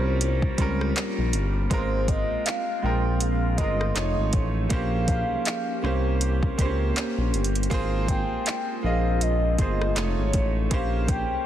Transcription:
Already playing: analog synth bass C2, grand piano G3 C4 C#4 A#4, ambient pad A#3 F4 G4, soft synth lead C5
0.21 closed hi-hat
0.42 kick
0.58 analog synth bass C#2, grand piano G3 C4 C#4 A#4, kick, closed hi-hat
0.81 cross-stick
0.96 clap, closed hi-hat
1.18 analog synth bass A#1
1.33 analog synth bass G1, closed hi-hat
1.70 analog synth bass G#1, grand piano G#3 B3 F4 A#4, ambient pad G#3 C4 F4, soft synth lead C5, kick, closed hi-hat
1.78 grand piano C4
2.08 soft synth lead D#5, kick, closed hi-hat
2.30 analog synth bass A#1
2.46 soft synth lead F5, clap, closed hi-hat
2.82 analog synth bass A#1, grand piano G#3 C4 F4 A#4, soft synth lead G5
3.20 soft synth lead F5, closed hi-hat
3.58 analog synth bass G1, grand piano G#3 C4 F4 A#4, soft synth lead D#5, kick, closed hi-hat
3.81 cross-stick
3.95 analog synth bass F1, grand piano A3 D#4 F4 C#5, ambient pad C#4, clap, closed hi-hat
4.18 analog synth bass G#1
4.33 analog synth bass A1, soft synth lead C#5, kick, closed hi-hat
4.69 analog synth bass A#1, grand piano A#3 C#4 G4 C5, ambient pad A#3 G4, soft synth lead F5, kick, closed hi-hat
5.08 kick, closed hi-hat
5.31 analog synth bass C2
5.45 clap, closed hi-hat
5.82 analog synth bass C2, grand piano A#3 C#4 G4 C5, cross-stick
6.21 closed hi-hat
6.43 kick
6.58 analog synth bass C#2, grand piano A#3 C4 G4 C5, kick, closed hi-hat
6.65 grand piano C#4
6.96 clap, closed hi-hat
7.18 analog synth bass A#1
7.34 analog synth bass G1, closed hi-hat, open hi-hat
7.44 closed hi-hat
7.55 closed hi-hat
7.63 closed hi-hat
7.70 analog synth bass G#1, ambient pad G#3 C4 F4, grand piano A#3 F4 G#4 C5, kick, closed hi-hat
8.08 soft synth lead G5, kick, closed hi-hat
8.31 analog synth bass A#1
8.46 clap, closed hi-hat
8.83 analog synth bass A#1, grand piano A#3 F4 G#4 D#5, soft synth lead F5
9.21 soft synth lead D#5, closed hi-hat
9.58 analog synth bass G1, grand piano A#3 F4 G#4 C5, kick, closed hi-hat
9.81 cross-stick
9.95 analog synth bass F1, grand piano A3 D#4 F4 C#5, ambient pad C#4, soft synth lead C#5, clap, closed hi-hat
10.18 analog synth bass G#1
10.33 analog synth bass A1, kick, closed hi-hat
10.70 analog synth bass A#1, grand piano A#3 C#4 G4 C5, ambient pad A#3 G4, soft synth lead F5, kick, closed hi-hat
11.08 soft synth lead G5, kick, closed hi-hat
11.31 analog synth bass C2

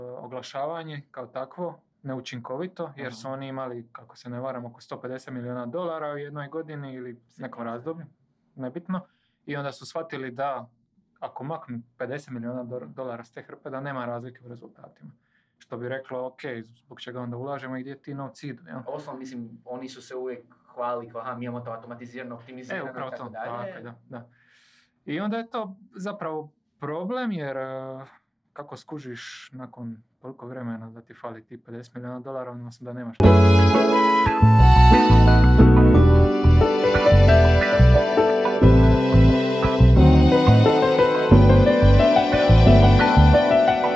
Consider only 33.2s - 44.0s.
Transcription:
Already playing: flute G#5
33.23 fingered electric bass F#2, grand piano A3 C#4 E4 G#4 B4, clean electric guitar A3 E4 G#4 B4, violin section G#4 G#5, glockenspiel E6
33.58 muted clean electric guitar stroke
33.73 grand piano A3 C#4 E4 G#4 B4, clean electric guitar A3 E4 G#4 C#5
33.92 clean electric guitar A3 E4 G#4 B4, flute B5
34.09 muted clean electric guitar stroke
34.26 clean electric guitar A3 E4 G#4 B4, flute A5, muted fingered electric bass stroke
34.42 fingered electric bass A2, muted clean electric guitar stroke
34.59 fingered electric bass B1, violin section F#4 F#5, muted clean electric guitar stroke
34.76 fingered electric bass B1, muted clean electric guitar stroke
34.91 grand piano A3 B3 D#4 F#4 B4, clean electric guitar A3 D#4 F#4 B4
35.09 fingered electric bass A1, clean electric guitar A3 D#4 F#4 B4
35.27 clean electric guitar A3 D#4 F#4 B4, glockenspiel F#6
35.43 fingered electric bass B1
35.58 fingered electric bass B1, grand piano A3 B3 D#4 F#4 A4, muted clean electric guitar stroke
35.77 clean electric guitar A3 D#4 F#4 B4
35.93 fingered electric bass E1, violin section G3 B3 D5, clean electric guitar G3 D4 F#4 B4, grand piano G3 D4 F#4, glockenspiel D6
36.44 fingered electric bass E1, muted clean electric guitar stroke
36.61 grand piano A4, muted clean electric guitar stroke
36.84 grand piano B4
36.94 clean electric guitar G3 D4 F#4 B4, muted fingered electric bass stroke
37.06 grand piano D5
37.11 fingered electric bass F#1, muted clean electric guitar stroke
37.28 fingered electric bass E1, grand piano E5, glockenspiel G6, muted clean electric guitar stroke
37.45 muted clean electric guitar stroke
37.61 clean electric guitar G3 D4 F#4 B4
37.72 grand piano D5
37.79 fingered electric bass B1
37.95 clean electric guitar G3 D4 F#4 B4
38.17 grand piano A4
38.29 muted clean electric guitar stroke
38.45 clean electric guitar G3 D4 F#4 B4
38.62 fingered electric bass A1, grand piano C3 G3 B4, clean electric guitar G3 C4 E4 B4, violin section C4 B4 E5
39.13 fingered electric bass A1, muted clean electric guitar stroke
39.29 muted clean electric guitar stroke
39.63 clean electric guitar G3 C4 E4 B4, muted fingered electric bass stroke
39.79 fingered electric bass B1, muted clean electric guitar stroke
39.96 fingered electric bass D2, grand piano D#3 F#3 C4, violin section D#4 C5 F#5, muted clean electric guitar stroke
40.13 muted clean electric guitar stroke
40.32 grand piano B4
40.47 fingered electric bass A2, clean electric guitar A3 D#4 F#4 C5
40.64 clean electric guitar A3 D#4 F#4 C5, grand piano A4
40.82 grand piano C5
40.98 grand piano B4, muted clean electric guitar stroke
41.15 clean electric guitar A3 D#4 F#4 C5
41.31 fingered electric bass G1, grand piano F#3 A3 B3, clean electric guitar G#3 C#4 F4 A#4, violin section D4 B4 G5
41.44 clean electric guitar A3 D4 F#4 B4
41.49 grand piano C5
41.66 grand piano D5
41.82 fingered electric bass G1, muted clean electric guitar stroke
41.99 grand piano E5, muted clean electric guitar stroke
42.16 grand piano F#5
42.32 clean electric guitar A3 D4 F#4 B4, grand piano D5, muted fingered electric bass stroke
42.49 fingered electric bass A1, muted clean electric guitar stroke
42.66 fingered electric bass G1, grand piano F#3 A3 B3 E5, muted clean electric guitar stroke
42.83 grand piano F#5, muted clean electric guitar stroke
42.99 clean electric guitar A3 D4 F#4 B4, grand piano A5, glockenspiel F#6
43.16 fingered electric bass D2, muted clean electric guitar stroke
43.33 clean electric guitar A3 D4 F#4 B4, grand piano D5
43.51 grand piano E5
43.67 grand piano F#5, muted clean electric guitar stroke
43.84 clean electric guitar A3 D4 F#4 B4

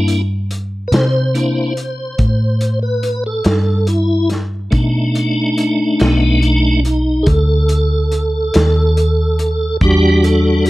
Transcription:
Already playing: fingered electric bass G2, tonewheel organ A#3 D4 E4
0.08 closed hi-hat
0.51 closed hi-hat
0.88 tonewheel organ B4
0.92 fingered electric bass C3, tonewheel organ C5, snare, closed hi-hat
1.35 tonewheel organ A#3 D4 E4, closed hi-hat
1.77 closed hi-hat
2.19 fingered electric bass A2, kick, closed hi-hat
2.61 closed hi-hat
2.83 tonewheel organ B4
3.03 closed hi-hat
3.26 tonewheel organ A4
3.44 fingered electric bass G2, snare, closed hi-hat
3.87 tonewheel organ E4, closed hi-hat
4.30 snare, closed hi-hat
4.71 fingered electric bass B2, tonewheel organ A3 D4 D#4, kick, closed hi-hat
5.15 closed hi-hat
5.58 closed hi-hat
6.00 fingered electric bass B1, tonewheel organ B3, snare, closed hi-hat
6.40 tonewheel organ A3 D4 D#4, closed hi-hat
6.85 tonewheel organ D#4, closed hi-hat
7.23 tonewheel organ G#4, closed hi-hat
7.27 fingered electric bass D2, tonewheel organ A4, kick
7.69 closed hi-hat
8.12 closed hi-hat
8.54 fingered electric bass D#2, snare, closed hi-hat
8.97 closed hi-hat
9.39 closed hi-hat
9.81 fingered electric bass E2, tonewheel organ G3 D4 F#4 G4, kick, closed hi-hat
10.24 tonewheel organ A4, closed hi-hat
10.66 closed hi-hat

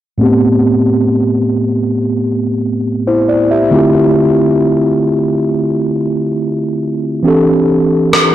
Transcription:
0.18 tine electric piano A2 A3 B3 C4
0.23 tine electric piano G4
3.07 tine electric piano E4 C5
3.29 tine electric piano D5
3.51 tine electric piano G4 E5
3.71 tine electric piano D3 A3 C4 E4 F4
3.76 tine electric piano G4
7.23 tine electric piano E3 C4 D4 G4
7.28 tine electric piano A4
8.13 cross-stick

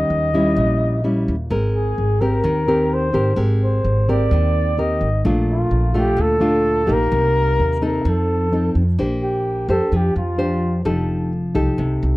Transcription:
Already playing: nylon-string guitar D#3 G3 C#4, flugelhorn D#5
0.10 upright bass D#2
0.34 nylon-string guitar G3 C#4 E4
0.56 upright bass A#1, nylon-string guitar A#2
1.04 nylon-string guitar G3 C#4 E4
1.28 upright bass D#2
1.50 upright bass G#1, nylon-string guitar G#3 C4 A#4
1.75 flugelhorn G#4
1.98 upright bass G#1
2.21 nylon-string guitar C4 G4 A#4, flugelhorn A#4
2.44 upright bass D#2, nylon-string guitar D#3
2.68 nylon-string guitar C4 G4 A#4
2.94 flugelhorn C5
3.13 upright bass G#1, nylon-string guitar C4 G4 A#4
3.36 upright bass G#1, nylon-string guitar G#3 C4 G4 A#4
3.64 flugelhorn C5
3.84 upright bass G#1
4.09 nylon-string guitar C4 G4 A#4, flugelhorn D5
4.31 upright bass D#2, nylon-string guitar D#3
4.78 nylon-string guitar C4 G4 A#4, flugelhorn D#5
5.01 upright bass G#1
5.25 upright bass A#1, nylon-string guitar A#2 A3 D4 F4
5.51 flugelhorn F4
5.71 upright bass A#1
5.94 nylon-string guitar A3 D4 F4, flugelhorn G4
6.17 upright bass D2, nylon-string guitar A#2
6.21 flugelhorn A4
6.40 nylon-string guitar A3 D4 F4
6.87 upright bass A#1, nylon-string guitar A#3 D#4 G4
6.92 flugelhorn A#4
7.12 upright bass C2, nylon-string guitar C3
7.59 upright bass D#2
7.82 nylon-string guitar C4 D#4 A4, flugelhorn A#4
8.05 upright bass F2, nylon-string guitar F3, flugelhorn A4
8.52 nylon-string guitar C4 D#4 A4
8.75 upright bass F2
8.99 upright bass A#1, nylon-string guitar A#3 D4 G4 C5
9.23 flugelhorn G4
9.69 upright bass F2, nylon-string guitar D4 G4 C5, flugelhorn A4
9.92 upright bass F2, nylon-string guitar F3
9.96 flugelhorn G4
10.16 upright bass F2, flugelhorn F4
10.38 nylon-string guitar D4 G4 C5
10.85 upright bass F1, nylon-string guitar F3 D#4 G4 A4
11.55 upright bass C2, nylon-string guitar D#4 G4 A4
11.78 upright bass C2, nylon-string guitar C3
12.03 upright bass C2

